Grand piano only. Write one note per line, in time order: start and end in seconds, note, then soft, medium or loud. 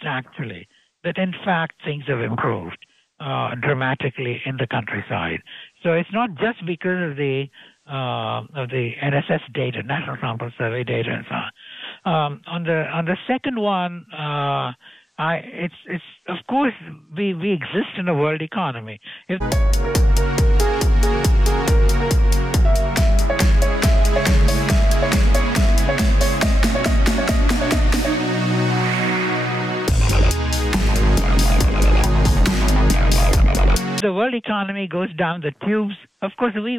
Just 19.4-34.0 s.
19.52 19.69 C#5 loud
19.84 20.02 A#4 medium
20.17 20.28 A#4 medium
20.38 20.50 A#4 medium
20.60 20.83 G#4 medium
21.03 21.26 G#4 medium
21.46 21.58 G#4 medium
21.68 21.85 A#4 medium
22.00 22.18 A#4 medium
22.65 22.82 E5 medium
22.97 23.15 E5 medium
23.30 23.47 C#5 medium
23.62 23.74 C#5 medium
23.83 24.01 E5 medium
24.16 24.33 C#5 medium
24.48 24.60 C#5 medium
24.70 24.87 E5 medium
25.02 25.20 C#5 medium
25.35 25.46 C#5 medium
25.56 25.74 E5 medium
25.89 26.06 C#5 medium
26.21 26.33 C#5 medium
26.42 26.60 D#5 loud
26.75 26.84 C#5 medium
26.86 27.03 D#5 loud
27.18 27.27 C#5 medium
27.29 27.46 D#5 loud
27.61 27.70 C#5 loud
27.72 27.90 D#5 loud
28.05 28.13 C#5 medium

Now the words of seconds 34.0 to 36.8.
the world economy goes down the tubes, of course we